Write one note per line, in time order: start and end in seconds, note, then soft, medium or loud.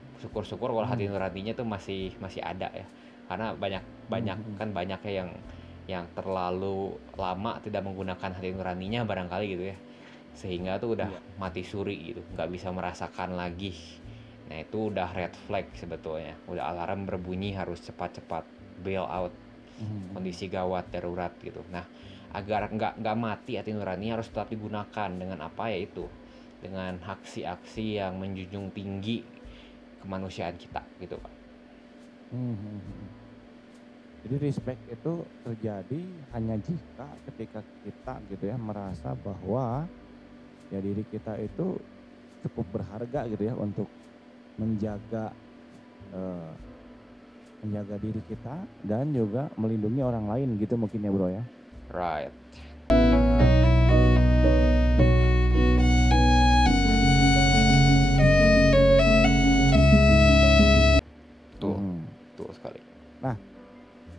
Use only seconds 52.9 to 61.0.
52.90 53.41 A1 medium
52.90 53.42 A2 medium
52.90 53.42 B3 medium
52.90 53.41 C#4 soft
52.90 53.14 E4 medium
52.90 53.41 B4 medium
52.90 53.42 E5 medium
52.90 53.42 F#5 medium
53.12 53.40 C#4 medium
53.39 56.66 B1 medium
53.39 53.89 B1 medium
53.39 53.65 D#4 medium
53.39 53.88 C#5 medium
53.64 53.90 E4 medium
53.89 54.39 B3 soft
53.89 54.40 D#4 soft
53.89 54.18 F#4 medium
53.89 54.40 B4 soft
53.89 54.40 D#5 medium
54.16 55.00 D#4 medium
54.43 54.94 B3 soft
54.43 54.94 D#4 soft
54.43 54.95 B4 soft
54.43 54.95 C#5 medium
54.98 55.52 B1 soft
54.98 55.49 F#4 soft
54.98 55.51 C#5 medium
55.54 56.06 B3 soft
55.54 56.06 D#4 soft
55.54 55.80 F#4 medium
55.54 56.07 B4 soft
55.81 56.12 F#5 medium
56.10 56.62 B3 soft
56.10 56.62 D#4 soft
56.10 56.63 B4 soft
56.10 56.67 G#5 medium
56.66 59.77 F#1 medium
56.66 58.18 F#2 medium
56.66 58.21 F#5 medium
56.84 57.12 A3 soft
57.01 57.29 C#3 soft
57.18 57.46 C#4 soft
57.36 57.63 C#5 soft
57.53 57.80 A3 soft
57.69 57.98 C#3 soft
57.87 58.15 C#4 soft
58.04 58.32 C#3 soft
58.21 59.71 F#2 medium
58.21 58.74 D#5 medium
58.39 58.66 A3 soft
58.56 58.83 C#3 soft
58.73 59.00 C#4 soft
58.73 59.00 C#5 medium
58.90 59.17 C#5 soft
58.99 59.26 E5 medium
59.06 59.34 A3 soft
59.23 59.51 C#3 soft
59.23 59.75 F#5 medium
59.41 59.69 C#4 soft
59.58 59.75 C#3 soft
59.75 60.99 C#2 medium
59.75 60.99 E5 medium
59.92 60.19 G#3 soft
60.09 60.36 G#2 soft
60.25 60.53 C#4 soft
60.43 60.70 C#5 soft
60.59 60.86 G#3 soft
60.75 60.99 G#2 soft
60.93 60.99 C#4 medium